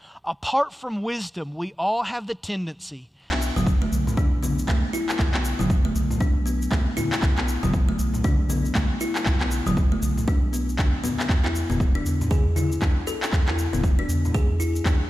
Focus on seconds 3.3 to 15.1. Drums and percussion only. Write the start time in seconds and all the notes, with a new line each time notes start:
3.31 clap
3.42 shaker
3.56 high conga, low conga, shaker
3.67 kick, shaker
3.93 high conga, shaker
4.07 low conga, shaker
4.17 kick, high conga, shaker
4.43 high conga, shaker
4.59 shaker
4.68 kick, clap, shaker
4.94 shaker
5.09 clap, shaker
5.19 kick, clap, high conga, shaker
5.34 clap
5.45 shaker
5.59 high conga, low conga, shaker
5.70 kick, shaker
5.96 high conga, shaker
6.11 low conga, shaker
6.21 kick, shaker
6.47 shaker
6.62 shaker
6.71 kick, clap, high conga, shaker
6.97 high conga, low conga, shaker
7.12 clap, shaker
7.22 kick, clap, shaker
7.38 clap
7.48 shaker
7.63 high conga, low conga, shaker
7.74 kick, shaker
7.99 high conga, shaker
8.14 low conga, shaker
8.24 kick, high conga, shaker
8.49 high conga, shaker
8.65 shaker
8.75 kick, clap, shaker
9.01 shaker
9.16 clap, shaker
9.25 kick, clap, high conga, shaker
9.41 clap
9.51 shaker
9.66 high conga, low conga, shaker
9.77 kick, shaker
10.03 high conga, shaker
10.17 low conga, shaker
10.28 kick, shaker
10.54 shaker
10.69 shaker
10.79 kick, clap, high conga, shaker
11.04 high conga, low conga, shaker
11.20 clap, shaker
11.29 kick, clap, shaker
11.45 clap
11.55 shaker
11.70 high conga, low conga, shaker
11.80 kick, shaker
12.06 high conga, shaker
12.21 low conga, shaker
12.31 kick, high conga, shaker
12.56 high conga, shaker
12.72 shaker
12.82 kick, clap, shaker
13.08 shaker
13.23 clap, shaker
13.33 kick, clap, high conga, shaker
13.48 clap
13.59 shaker
13.73 high conga, low conga, shaker
13.84 kick, shaker
14.09 high conga, shaker
14.25 low conga, shaker
14.35 kick, shaker
14.60 shaker
14.76 shaker
14.85 kick, clap, high conga, shaker